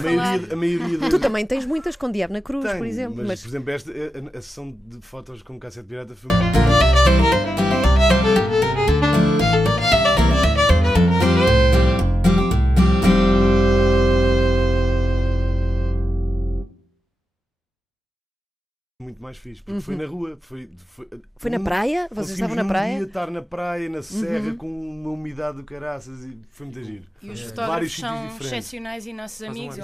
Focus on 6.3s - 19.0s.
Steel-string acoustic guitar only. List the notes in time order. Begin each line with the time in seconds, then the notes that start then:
6.30 F2
6.53 D3 A#3 D4 F4
6.67 D4 F4
6.80 C3
7.05 E3 G3 C4 E4
7.19 C4 E4
7.32 G2
7.57 E3 G3 C4 E4
7.71 C4 E4
7.84 C3
8.09 F3 G3 C4 G4
8.36 A#2
8.62 C3
8.88 D3
9.13 F3 A3 D4 E4
9.39 E3
9.66 A#2
9.92 C3
10.17 E3 A#3 C4 E4
10.31 C4 E4
10.43 A2
10.69 G2
10.95 F2
11.20 F3 G3 C4 G4
11.47 A2
11.72 F3 G3 C4 G4
11.99 F2
12.24 F3 G3 C4 G4
12.38 C4 G4
12.51 A2
12.76 F3 G3 C4 G4
13.02 F2 A2 F3 G3 C4 G4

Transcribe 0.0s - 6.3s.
maioria, a maioria Tu também tens muitas com Diabo na Cruz, Tenho, por exemplo. mas, Mas, por exemplo, esta, a, a- a sessão de fotos com cassete pirata foi